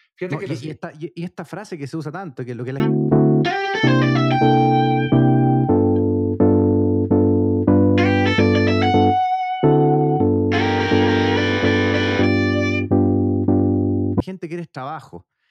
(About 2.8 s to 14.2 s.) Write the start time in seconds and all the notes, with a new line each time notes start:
Already playing: D3 A3 C4 E4 F#4
3.11 D3 A3 C4 E4 F#4
3.46 G4
3.75 A4
3.83 C3 A#3 D4 E4 G4 C5
4.02 D5
4.15 E5
4.32 G5
4.41 C3 A#3 D4 E4 A4
5.12 C3 A#3 D4 E4 G4
5.69 G2 B3 D4 F4 A4
6.40 G2 B3 D4 F4 A4
7.11 G2 B3 D4 F4 A4
7.68 G2 B3 D4 F4 B4
7.99 G4
8.27 A4
8.38 G2 B3 D4 F4 A4 D5
8.56 D5
8.68 E5
8.83 F#5
8.94 G2 B3 D4 F4 A4
9.63 D3 C4 E4 F#4 A4
10.20 G2 B3 D4 F4 A4
10.53 G4 A#4
10.80 G4 A#4
10.91 G2 B3 D4 F4 A4
11.07 G4 A#4
11.36 B4 D5
11.62 G2 B3 D4 F4 A4 B4 D5
11.94 B4 D5
12.19 G2 B3 D4 F4 G4
12.24 D5
12.91 G2 B3 D4 F4 G4
13.48 G2 B3 D4 F4 G4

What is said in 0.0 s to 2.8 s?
Fíjate que y, esta, y, esta, frase que se usa tanto, que lo que la